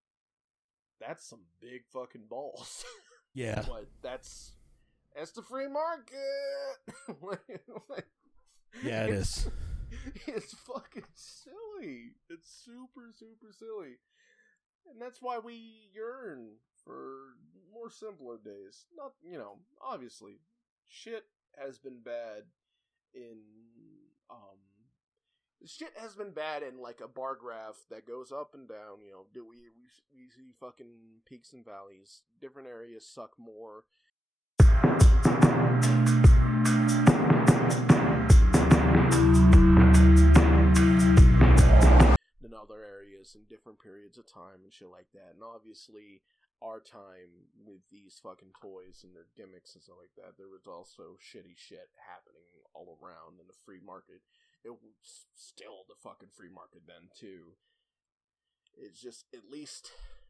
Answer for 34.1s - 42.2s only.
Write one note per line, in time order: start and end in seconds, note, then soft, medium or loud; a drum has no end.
34.59 37.86 B2 medium
34.59 37.86 A3 medium
34.59 37.86 D4 medium
34.59 kick medium
34.59 ride medium
34.59 shaker soft
34.84 snare soft
35.01 kick medium
35.01 ride medium
35.01 shaker medium
35.24 snare soft
35.24 shaker soft
35.42 snare loud
35.42 ride medium
35.42 shaker soft
35.83 open hi-hat medium
35.83 shaker medium
36.06 ride soft
36.06 shaker soft
36.24 kick medium
36.24 ride medium
36.24 shaker soft
36.65 ride medium
36.65 shaker medium
36.89 shaker soft
37.07 snare loud
37.07 ride medium
37.07 shaker soft
37.30 snare medium
37.48 snare medium
37.48 ride medium
37.48 shaker medium
37.71 ride soft
37.71 shaker soft
37.89 41.14 D2 medium
37.89 41.15 C3 medium
37.89 41.15 F#3 medium
37.89 41.14 E4 medium
37.89 snare medium
37.89 ride medium
37.89 shaker soft
38.30 kick medium
38.30 ride medium
38.30 shaker medium
38.54 snare soft
38.54 shaker soft
38.71 snare loud
38.71 ride medium
38.71 shaker soft
38.95 snare soft
39.12 ride medium
39.12 shaker loud
39.34 shaker soft
39.53 kick medium
39.53 ride medium
39.53 shaker soft
39.77 snare soft
39.94 ride medium
39.94 shaker medium
40.17 shaker soft
40.35 snare loud
40.35 ride medium
40.35 shaker soft
40.76 ride medium
40.76 shaker medium
40.99 shaker soft
41.17 42.16 B1 medium
41.17 42.16 B2 medium
41.17 42.16 A3 medium
41.17 42.16 D4 medium
41.17 kick loud
41.17 ride medium
41.17 riser medium
41.17 shaker soft
41.41 snare soft
41.58 kick medium
41.58 ride medium
41.58 shaker medium
41.81 snare soft
41.81 shaker soft
42.00 snare loud
42.00 ride medium
42.00 shaker soft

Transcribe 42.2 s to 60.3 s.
than other areas in different periods of time and shit like that. And obviously, our time with these fucking toys and their gimmicks and stuff like that, there was also shitty shit happening all around in the free market. It was still the fucking free market then too. It's just at least,